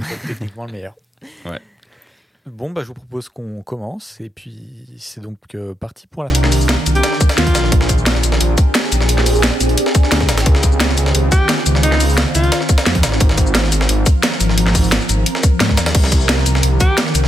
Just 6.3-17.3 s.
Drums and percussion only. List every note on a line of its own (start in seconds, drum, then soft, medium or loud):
6.35 closed hi-hat loud
6.35 closed hi-hat medium
6.44 snare medium
6.44 snare soft
6.52 closed hi-hat medium
6.52 open hi-hat medium
6.52 shaker medium
6.61 shaker soft
6.69 snare loud
6.69 closed hi-hat medium
6.69 closed hi-hat loud
6.86 closed hi-hat medium
6.86 shaker medium
6.95 closed hi-hat soft
7.03 snare loud
7.03 closed hi-hat medium
7.03 closed hi-hat loud
7.12 snare soft
7.21 kick loud
7.21 closed hi-hat medium
7.21 shaker medium
7.29 snare loud
7.29 closed hi-hat medium
7.38 snare loud
7.38 snare soft
7.38 closed hi-hat loud
7.47 kick medium
7.47 closed hi-hat medium
7.55 snare loud
7.55 closed hi-hat medium
7.55 shaker medium
7.64 snare soft
7.72 kick loud
7.72 closed hi-hat medium
7.72 closed hi-hat loud
7.81 snare medium
7.89 kick medium
7.89 closed hi-hat medium
7.89 shaker medium
7.98 shaker soft
8.06 snare loud
8.06 closed hi-hat medium
8.06 closed hi-hat loud
8.15 snare soft
8.23 closed hi-hat medium
8.23 shaker medium
8.32 snare medium
8.40 closed hi-hat medium
8.40 closed hi-hat loud
8.58 kick loud
8.58 closed hi-hat medium
8.58 shaker medium
8.75 snare loud
8.75 closed hi-hat medium
8.84 snare soft
8.92 closed hi-hat medium
8.92 shaker medium
9.01 snare soft
9.09 closed hi-hat medium
9.18 snare soft
9.26 closed hi-hat medium
9.26 open hi-hat medium
9.26 shaker medium
9.35 shaker soft
9.43 snare loud
9.43 closed hi-hat medium
9.60 closed hi-hat medium
9.60 shaker medium
9.69 closed hi-hat soft
9.77 closed hi-hat medium
9.86 snare medium
9.95 kick loud
9.95 closed hi-hat medium
9.95 shaker medium
10.03 snare soft
10.12 snare loud
10.12 closed hi-hat medium
10.20 kick medium
10.20 snare medium
10.29 snare loud
10.29 closed hi-hat medium
10.29 shaker medium
10.38 snare loud
10.38 closed hi-hat medium
10.46 kick loud
10.46 closed hi-hat medium
10.55 snare medium
10.63 kick medium
10.63 closed hi-hat medium
10.63 shaker medium
10.72 shaker soft
10.80 snare loud
10.80 closed hi-hat medium
10.89 snare soft
10.97 closed hi-hat medium
10.97 shaker medium
11.06 snare medium
11.15 closed hi-hat medium
11.32 kick loud
11.32 closed hi-hat medium
11.32 shaker medium
11.49 snare loud
11.49 closed hi-hat medium
11.58 snare soft
11.66 closed hi-hat medium
11.66 shaker medium
11.75 snare soft
11.83 closed hi-hat medium
11.92 snare soft
12.00 closed hi-hat medium
12.00 open hi-hat medium
12.00 shaker medium
12.09 shaker soft
12.18 snare loud
12.18 closed hi-hat medium
12.35 closed hi-hat medium
12.35 shaker medium
12.44 closed hi-hat soft
12.52 snare loud
12.52 closed hi-hat medium
12.61 snare soft
12.69 kick loud
12.69 closed hi-hat medium
12.69 shaker medium
12.78 snare loud
12.78 closed hi-hat medium
12.86 snare soft
12.86 snare loud
12.86 closed hi-hat medium
12.95 kick medium
12.95 closed hi-hat medium
13.03 snare loud
13.03 closed hi-hat medium
13.03 shaker medium
13.12 snare soft
13.20 kick loud
13.20 closed hi-hat medium
13.29 snare medium
13.37 kick medium
13.37 closed hi-hat medium
13.37 shaker medium
13.47 shaker soft
13.55 snare loud
13.55 closed hi-hat medium
13.64 snare soft
13.72 closed hi-hat medium
13.72 shaker medium
13.81 snare medium
13.89 closed hi-hat medium
14.06 kick loud
14.06 closed hi-hat medium
14.06 shaker medium
14.23 snare loud
14.23 closed hi-hat medium
14.32 snare soft
14.40 closed hi-hat medium
14.40 shaker medium
14.49 snare soft
14.58 closed hi-hat medium
14.58 closed hi-hat loud
14.66 snare soft
14.75 kick medium
14.75 closed hi-hat medium
14.75 open hi-hat medium
14.75 shaker medium
14.84 shaker soft
14.92 snare loud
14.92 closed hi-hat medium
14.92 closed hi-hat loud
15.01 shaker soft
15.09 closed hi-hat medium
15.09 shaker medium
15.26 closed hi-hat medium
15.26 closed hi-hat loud
15.35 snare medium
15.43 kick loud
15.43 closed hi-hat medium
15.43 shaker medium
15.60 snare loud
15.60 closed hi-hat medium
15.60 closed hi-hat loud
15.69 kick medium
15.69 snare soft
15.77 snare loud
15.77 closed hi-hat medium
15.77 shaker medium
15.86 snare loud
15.86 closed hi-hat medium
15.95 kick loud
15.95 closed hi-hat loud
15.95 closed hi-hat medium
15.95 crash medium
16.04 snare medium
16.12 kick medium
16.12 closed hi-hat medium
16.12 shaker medium
16.21 shaker soft
16.29 snare loud
16.29 closed hi-hat medium
16.29 closed hi-hat loud
16.38 snare soft
16.46 closed hi-hat medium
16.46 shaker medium
16.55 snare medium
16.63 closed hi-hat loud
16.63 closed hi-hat medium
16.80 kick loud
16.80 closed hi-hat medium
16.80 shaker medium
16.98 snare loud
16.98 closed hi-hat medium
16.98 closed hi-hat loud
17.07 snare soft
17.15 closed hi-hat medium
17.15 shaker medium
17.24 snare soft